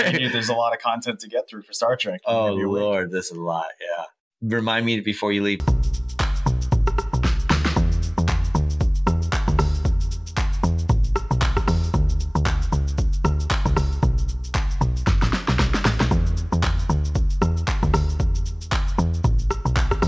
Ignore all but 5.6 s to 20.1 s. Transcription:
5.68 B1, kick, shaker
5.83 shaker
5.94 shaker
6.09 shaker
6.20 kick, clap, shaker
6.36 shaker
6.46 B1, shaker
6.62 shaker
6.72 A1, kick, shaker
6.87 cross-stick, shaker
6.98 cross-stick, shaker
7.13 B1, shaker
7.24 kick, snare, shaker
7.40 shaker
7.50 D2, snare, open hi-hat, shaker
7.66 snare, shaker
7.76 E2, kick, shaker
7.92 shaker
8.03 shaker
8.18 E2, shaker
8.29 kick, clap, shaker
8.44 shaker
8.55 D2, shaker
8.70 shaker
8.81 kick, shaker
8.95 shaker
9.07 E2, cross-stick, shaker
9.22 shaker
9.33 kick, clap, shaker
9.48 D2, kick, shaker
9.59 D2, cross-stick, open hi-hat, shaker
9.75 shaker
9.85 E2, kick, shaker
10.01 shaker
10.11 shaker
10.27 shaker
10.37 kick, clap, shaker
10.53 shaker
10.63 E2, shaker
10.79 shaker
10.89 A1, kick, shaker
11.04 shaker
11.16 cross-stick, shaker
11.31 B1, shaker
11.42 kick, clap, shaker
11.57 kick, cross-stick, shaker
11.68 E2, cross-stick, open hi-hat, shaker
11.83 shaker
11.94 D2, kick, shaker
12.09 shaker
12.20 shaker
12.35 D2, shaker
12.46 kick, clap, shaker
12.62 shaker
12.72 C#2, shaker
12.88 shaker
12.98 kick, shaker
13.13 shaker
13.24 D2, cross-stick, shaker
13.40 shaker
13.51 kick, clap, shaker
13.65 C#2, kick, shaker
13.76 C#2, cross-stick, open hi-hat, shaker
13.92 shaker
14.03 B1, kick, shaker
14.18 shaker
14.29 shaker
14.44 shaker
14.55 kick, clap, shaker
14.71 shaker
14.81 B1, shaker
14.96 shaker
15.07 F#1, kick, snare, shaker
15.22 A1, snare, shaker
15.33 snare, shaker
15.48 B1, snare, shaker
15.59 B1, kick, snare, shaker
15.74 snare, shaker
15.85 A1, snare, open hi-hat, shaker
16.00 B1, snare, shaker
16.11 E2, kick, shaker
16.27 shaker
16.37 shaker
16.53 E2, shaker
16.63 kick, clap, shaker
16.79 shaker
16.90 D2, shaker
17.05 shaker
17.15 kick, shaker
17.30 shaker
17.42 E2, cross-stick, shaker
17.57 shaker
17.68 kick, clap, shaker
17.83 D2, kick, shaker
17.94 D2, cross-stick, open hi-hat, shaker
18.09 shaker
18.20 E2, kick, shaker
18.35 shaker
18.46 shaker
18.61 shaker
18.72 kick, clap, shaker
18.88 shaker
18.98 E2, shaker
19.14 shaker
19.24 A1, kick, shaker
19.39 shaker
19.51 cross-stick, shaker
19.66 B1, shaker
19.77 kick, clap, shaker
19.92 kick, cross-stick, shaker
20.02 E2, cross-stick, open hi-hat, shaker

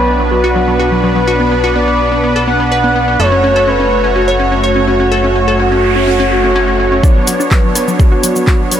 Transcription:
Already playing: B1 B3 D4 B4
0.20 F#3
0.31 F#3 F#4
0.44 F#4
0.56 F#3
0.68 F#3
0.79 F#4
0.92 F#3
1.03 F#3 B4
1.16 F#3
1.27 F#4
1.40 B3
1.51 B3
1.64 F#4
1.76 B3 D5
1.88 B3
2.12 B3
2.24 B3
2.36 A4
2.47 B3 F#5
2.60 B3
2.72 B4
2.84 B3
2.96 B3
3.08 B3
3.19 F#1 A3 F#4 A4 C#5
3.32 C#4
3.44 C#4
3.56 A4
3.67 C#4 B4
3.80 C#4
4.04 C#4
4.15 C#4 F#4
4.28 C#5
4.40 C#4
4.52 C#4
4.64 C#5
4.76 C#4
4.87 C#4 F#4
5.00 C#4
5.12 A4, noise sweep
5.24 C#4
5.36 C#4
5.48 A4
5.59 C#4 F#4
5.72 C#4
5.96 C#4
6.08 C#4
6.20 C#4
6.31 C#4 F#4
6.44 C#4
6.56 C#4
6.68 C#4
6.80 C#4
6.92 C#4
7.03 B3 D4 C#5, kick, cabasa
7.16 F#3
7.27 F#3, open hi-hat, cabasa
7.40 D4, cabasa
7.51 F#3 B4, kick, clap, cabasa
7.64 F#3
7.75 B3 D4 C#5, cross-stick, open hi-hat, cabasa
7.88 F#3, cabasa
7.99 F#3 F#4, kick, cabasa
8.12 F#4
8.23 F#3, open hi-hat, cabasa
8.36 F#3, cabasa
8.47 F#4, kick, cross-stick, clap, cabasa
8.60 F#3
8.71 F#3 B4, open hi-hat, cabasa

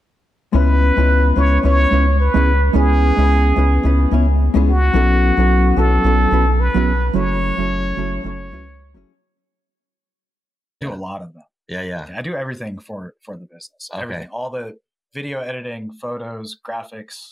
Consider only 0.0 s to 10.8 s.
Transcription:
0.53 C#2 G#3 B3 C#4 E4 B4
0.97 C#2 G#3 B3 C#4 E4 B4
1.36 C#2 G#3 B3 C#4 E4 B4 C#5
1.63 C#2 G#3 B3 C#4 E4 B4 C#5
1.91 C#2 G#3 B3 C#4 E4 C#5
2.20 B4
2.34 C#2 G#3 B3 C#4 E4 G#4
2.73 C#2 G#3 B3 C#4 E4 G#4 B4
3.16 C#2 G#3 B3 C#4 E4 B4
3.56 C#2 G#3 B3 C#4 E4 B4
3.83 C#2 G#3 B3 C#4 E4 B4
4.11 C#2 G#3 B3 C#4 E4 C#5
4.54 C#2 G#3 B3 C#4 E4 G#4
4.68 F#4
4.93 B1 F#3 B3 C#4 E4 A4
5.37 B1 F#3 B3 C#4 E4 A4
5.76 B1 F#3 B3 C#4 E4 A4
6.04 B1 F#3 B3 C#4 E4 A4
6.31 B1 F#3 B3 C#4 E4 B4
6.60 B4
6.74 B1 F#3 B3 C#4 E4 G#4
7.13 F#1 F#3 A3 C#4 E4 A4 C#5
7.57 F#1 F#3 A3 C#4 E4 A4
7.96 F#1 F#3 A3 C#4 E4 A4
8.24 F#1 F#3 A3 C#4 E4 A4 C#5
8.51 C#2 F#3 A3 C#4 E4 B4
8.94 F#1 F#3 A3 C#4 E4 G#4

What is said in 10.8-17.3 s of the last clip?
do a lot of them. Yeah. Yeah. I do everything for for the business. Okay. Everything, all the video editing, photos, graphics.